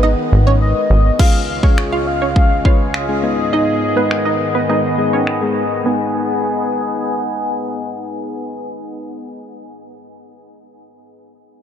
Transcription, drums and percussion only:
1.19 kick loud
1.19 crash medium
1.63 kick medium
1.78 finger snap loud
2.36 kick medium
2.65 kick medium
2.94 finger snap loud
4.11 finger snap loud
5.27 finger snap loud

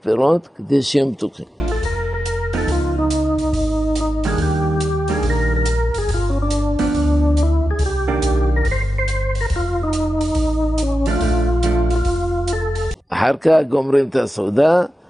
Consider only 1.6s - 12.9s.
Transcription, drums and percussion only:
1.68 open hi-hat soft
1.83 kick soft
1.83 open hi-hat soft
2.26 closed hi-hat soft
2.53 open hi-hat soft
2.68 kick soft
2.68 open hi-hat soft
3.10 closed hi-hat soft
3.38 open hi-hat soft
3.53 kick soft
3.53 open hi-hat soft
3.95 closed hi-hat soft
4.24 open hi-hat soft
4.38 kick soft
4.38 open hi-hat soft
4.80 closed hi-hat soft
5.08 open hi-hat soft
5.23 kick soft
5.23 open hi-hat soft
5.66 closed hi-hat soft
5.94 open hi-hat soft
6.09 kick soft
6.09 open hi-hat soft
6.50 closed hi-hat soft
6.79 open hi-hat soft
6.94 kick soft
6.94 open hi-hat soft
7.37 closed hi-hat soft
7.79 kick soft
7.79 open hi-hat soft
8.22 closed hi-hat soft
8.65 kick soft
8.65 open hi-hat soft
9.08 closed hi-hat soft
9.35 open hi-hat soft
9.50 kick soft
9.50 open hi-hat soft
9.93 closed hi-hat soft
10.21 open hi-hat soft
10.35 kick soft
10.35 open hi-hat soft
10.78 closed hi-hat soft
11.06 open hi-hat soft
11.21 kick soft
11.21 open hi-hat soft
11.63 closed hi-hat soft
11.90 open hi-hat soft
12.05 kick soft
12.05 open hi-hat soft
12.47 closed hi-hat soft
12.75 open hi-hat soft
12.91 kick soft
12.91 open hi-hat soft

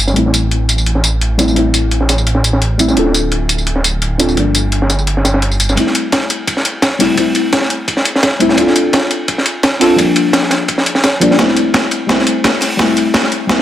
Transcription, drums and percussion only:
0.07 snare soft
0.07 tambourine soft
0.16 closed hi-hat medium
0.16 ride medium
0.26 snare soft
0.34 closed hi-hat medium
0.34 ride medium
0.34 tambourine medium
0.51 closed hi-hat medium
0.51 ride medium
0.68 closed hi-hat medium
0.68 ride medium
0.68 tambourine medium
0.78 tambourine soft
0.86 closed hi-hat medium
0.86 ride medium
0.95 snare soft
1.04 closed hi-hat medium
1.04 ride medium
1.04 tambourine medium
1.21 closed hi-hat medium
1.21 ride medium
1.39 snare soft
1.39 closed hi-hat medium
1.39 open hi-hat medium
1.39 tambourine medium
1.48 tambourine soft
1.56 closed hi-hat medium
1.56 ride medium
1.73 closed hi-hat medium
1.73 ride medium
1.73 tambourine medium
1.91 closed hi-hat medium
1.91 ride medium
2.01 snare soft
2.08 snare medium
2.08 closed hi-hat medium
2.08 ride medium
2.08 tambourine medium
2.18 tambourine soft
2.27 closed hi-hat medium
2.27 ride medium
2.35 snare soft
2.44 closed hi-hat medium
2.44 ride medium
2.44 tambourine medium
2.53 snare soft
2.62 closed hi-hat medium
2.62 ride medium
2.79 closed hi-hat medium
2.79 ride medium
2.79 tambourine medium
2.88 snare soft
2.88 tambourine soft
2.97 closed hi-hat medium
2.97 ride medium
3.05 snare soft
3.14 closed hi-hat medium
3.14 ride medium
3.14 tambourine medium
3.32 closed hi-hat medium
3.32 ride medium
3.48 closed hi-hat medium
3.48 ride medium
3.48 tambourine medium
3.58 tambourine soft
3.67 closed hi-hat medium
3.67 ride medium
3.76 snare soft
3.84 closed hi-hat medium
3.84 ride medium
3.84 tambourine medium
4.02 closed hi-hat medium
4.02 ride medium
4.19 snare soft
4.19 closed hi-hat medium
4.19 open hi-hat medium
4.19 tambourine medium
4.29 tambourine soft
4.37 closed hi-hat medium
4.37 ride medium
4.54 closed hi-hat medium
4.54 ride medium
4.54 tambourine medium
4.72 closed hi-hat medium
4.72 ride medium
4.82 snare medium
4.90 snare soft
4.90 closed hi-hat medium
4.90 ride medium
4.90 tambourine medium
4.99 tambourine soft
5.07 closed hi-hat medium
5.07 ride medium
5.17 snare soft
5.25 snare medium
5.25 closed hi-hat medium
5.25 ride medium
5.25 tambourine medium
5.34 snare medium
5.34 ride medium
5.42 closed hi-hat medium
5.42 ride medium
5.52 tambourine soft
5.60 closed hi-hat medium
5.60 ride medium
5.60 tambourine medium
5.69 snare soft
5.69 tambourine soft
5.77 kick medium
5.77 closed hi-hat medium
5.77 ride medium
5.87 snare soft
5.95 closed hi-hat medium
5.95 ride medium
6.12 kick medium
6.12 snare loud
6.12 closed hi-hat medium
6.12 ride medium
6.30 closed hi-hat medium
6.30 ride medium
6.47 kick medium
6.47 closed hi-hat medium
6.47 ride medium
6.57 snare soft
6.65 closed hi-hat medium
6.65 ride medium
6.82 kick medium
6.82 snare loud
6.82 closed hi-hat medium
6.82 ride medium
7.00 snare soft
7.00 closed hi-hat loud
7.00 open hi-hat medium
7.17 kick medium
7.17 closed hi-hat medium
7.17 ride medium
7.35 closed hi-hat medium
7.35 ride medium
7.53 kick loud
7.53 snare loud
7.53 closed hi-hat medium
7.53 ride medium
7.61 snare soft
7.70 closed hi-hat medium
7.88 kick medium
7.88 closed hi-hat medium
7.88 ride medium
7.97 snare soft
8.05 closed hi-hat medium
8.05 ride medium
8.15 snare medium
8.23 kick medium
8.23 snare loud
8.23 closed hi-hat medium
8.23 ride medium
8.40 closed hi-hat medium
8.40 ride medium
8.49 snare medium
8.57 kick medium
8.57 closed hi-hat medium
8.57 ride medium
8.67 snare soft
8.76 closed hi-hat medium
8.76 ride medium
8.93 kick medium
8.93 snare loud
8.93 closed hi-hat medium
8.93 ride medium
9.11 closed hi-hat medium
9.11 ride medium
9.28 kick loud
9.28 closed hi-hat medium
9.28 ride medium
9.38 snare soft
9.46 closed hi-hat medium
9.46 ride medium
9.63 kick loud
9.63 snare loud
9.63 closed hi-hat medium
9.63 ride medium
9.81 snare soft
9.81 closed hi-hat medium
9.81 open hi-hat medium
9.98 kick loud
9.98 closed hi-hat medium
9.98 ride medium
10.16 closed hi-hat medium
10.16 ride medium
10.33 kick loud
10.33 snare loud
10.33 closed hi-hat medium
10.33 ride medium
10.42 snare soft
10.51 snare medium
10.51 closed hi-hat medium
10.51 ride medium
10.68 kick medium
10.68 closed hi-hat medium
10.68 ride medium
10.78 snare medium
10.86 closed hi-hat medium
10.86 ride medium
10.95 snare medium
11.04 kick medium
11.04 snare loud
11.04 closed hi-hat medium
11.04 ride medium
11.21 closed hi-hat medium
11.21 ride medium
11.31 snare soft
11.39 kick loud
11.39 snare soft
11.39 closed hi-hat medium
11.39 ride medium
11.48 snare soft
11.57 closed hi-hat medium
11.57 ride medium
11.74 kick medium
11.74 snare loud
11.74 snare soft
11.74 closed hi-hat medium
11.74 ride medium
11.91 closed hi-hat medium
11.91 ride medium
12.09 kick loud
12.09 snare medium
12.09 closed hi-hat medium
12.09 ride medium
12.19 snare soft
12.27 closed hi-hat medium
12.27 ride medium
12.44 kick loud
12.44 snare medium
12.44 snare loud
12.44 closed hi-hat medium
12.44 ride medium
12.61 snare soft
12.61 closed hi-hat medium
12.61 open hi-hat medium
12.79 kick loud
12.79 snare medium
12.79 closed hi-hat medium
12.79 ride medium
12.97 closed hi-hat medium
12.97 ride medium
13.14 kick loud
13.14 snare loud
13.14 snare medium
13.14 closed hi-hat medium
13.14 ride medium
13.24 snare medium
13.32 closed hi-hat medium
13.49 kick loud
13.49 snare medium
13.49 closed hi-hat medium
13.49 ride medium

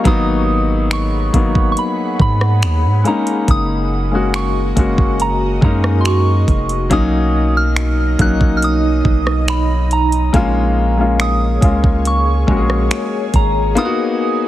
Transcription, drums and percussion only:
0.05 kick loud
0.05 closed hi-hat medium
0.91 finger snap loud
0.91 closed hi-hat medium
1.34 kick medium
1.34 closed hi-hat medium
1.55 kick loud
1.77 closed hi-hat medium
2.20 kick loud
2.41 cross-stick medium
2.62 finger snap loud
2.62 closed hi-hat medium
3.05 closed hi-hat medium
3.27 closed hi-hat medium
3.48 kick loud
3.48 closed hi-hat medium
4.34 finger snap loud
4.34 closed hi-hat medium
4.77 kick medium
4.77 closed hi-hat medium
4.98 kick loud
5.20 closed hi-hat medium
5.62 kick loud
5.84 cross-stick medium
6.05 finger snap loud
6.05 closed hi-hat medium
6.48 kick medium
6.48 closed hi-hat medium
6.69 closed hi-hat medium
6.91 kick loud
6.91 closed hi-hat medium
7.76 finger snap loud
7.76 closed hi-hat medium
8.19 kick medium
8.19 closed hi-hat medium
8.41 kick loud
8.62 closed hi-hat medium
9.05 kick loud
9.27 cross-stick medium
9.48 finger snap loud
9.48 closed hi-hat medium
9.91 closed hi-hat medium
10.12 closed hi-hat medium
10.34 kick loud
10.34 closed hi-hat medium
11.20 finger snap loud
11.20 closed hi-hat medium
11.62 kick medium
11.62 closed hi-hat medium
11.84 kick loud
12.05 closed hi-hat medium
12.48 kick loud
12.70 cross-stick medium
12.91 finger snap loud
12.91 closed hi-hat medium
13.34 kick medium
13.34 closed hi-hat medium
13.77 closed hi-hat medium

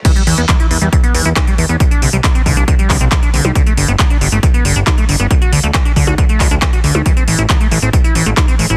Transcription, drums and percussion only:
0.05 kick loud
0.05 closed hi-hat loud
0.05 crash loud
0.16 closed hi-hat soft
0.27 open hi-hat loud
0.38 closed hi-hat soft
0.49 kick loud
0.49 clap loud
0.49 closed hi-hat loud
0.60 closed hi-hat soft
0.71 open hi-hat medium
0.82 closed hi-hat soft
0.93 kick loud
0.93 closed hi-hat medium
1.04 closed hi-hat soft
1.15 open hi-hat loud
1.25 closed hi-hat soft
1.36 kick loud
1.36 clap loud
1.36 closed hi-hat loud
1.36 percussion blips medium
1.47 closed hi-hat soft
1.58 open hi-hat medium
1.69 closed hi-hat soft
1.80 kick loud
1.80 closed hi-hat medium
1.91 closed hi-hat soft
2.02 open hi-hat loud
2.13 closed hi-hat soft
2.24 kick loud
2.24 clap loud
2.24 closed hi-hat medium
2.35 closed hi-hat soft
2.46 kick medium
2.46 open hi-hat loud
2.57 closed hi-hat soft
2.68 kick loud
2.68 closed hi-hat medium
2.79 closed hi-hat soft
2.90 kick medium
2.90 clap medium
2.90 open hi-hat loud
3.01 closed hi-hat soft
3.12 kick loud
3.12 clap loud
3.12 closed hi-hat loud
3.23 closed hi-hat soft
3.34 open hi-hat loud
3.45 closed hi-hat soft
3.45 percussion blips medium
3.55 kick loud
3.55 closed hi-hat medium
3.67 closed hi-hat soft
3.77 open hi-hat loud
3.88 closed hi-hat soft
3.99 kick loud
3.99 clap loud
3.99 closed hi-hat medium
4.10 closed hi-hat soft
4.21 open hi-hat loud
4.32 closed hi-hat soft
4.43 kick loud
4.43 closed hi-hat medium
4.54 closed hi-hat soft
4.65 open hi-hat loud
4.76 closed hi-hat soft
4.87 kick loud
4.87 clap loud
4.87 closed hi-hat medium
4.87 percussion blips medium
4.98 closed hi-hat soft
5.09 open hi-hat loud
5.20 closed hi-hat soft
5.31 kick loud
5.31 closed hi-hat medium
5.42 closed hi-hat soft
5.53 open hi-hat loud
5.64 closed hi-hat soft
5.74 kick loud
5.74 clap loud
5.74 closed hi-hat medium
5.85 closed hi-hat soft
5.96 kick medium
5.96 open hi-hat loud
6.07 closed hi-hat soft
6.07 percussion blips medium
6.18 kick loud
6.18 closed hi-hat medium
6.29 closed hi-hat soft
6.40 kick medium
6.40 clap medium
6.40 open hi-hat loud
6.51 closed hi-hat soft
6.62 kick loud
6.62 clap loud
6.62 closed hi-hat medium
6.73 closed hi-hat soft
6.84 open hi-hat loud
6.95 percussion blips medium
7.06 kick loud
7.06 closed hi-hat medium
7.17 closed hi-hat soft
7.28 open hi-hat loud
7.50 kick loud
7.50 clap loud
7.50 closed hi-hat medium
7.61 closed hi-hat soft
7.71 open hi-hat loud
7.82 closed hi-hat soft
7.93 kick loud
7.93 closed hi-hat medium
8.04 closed hi-hat soft
8.15 open hi-hat loud
8.26 closed hi-hat soft
8.37 kick loud
8.37 clap loud
8.37 closed hi-hat medium
8.37 percussion blips medium
8.48 closed hi-hat soft
8.59 open hi-hat medium
8.70 closed hi-hat soft

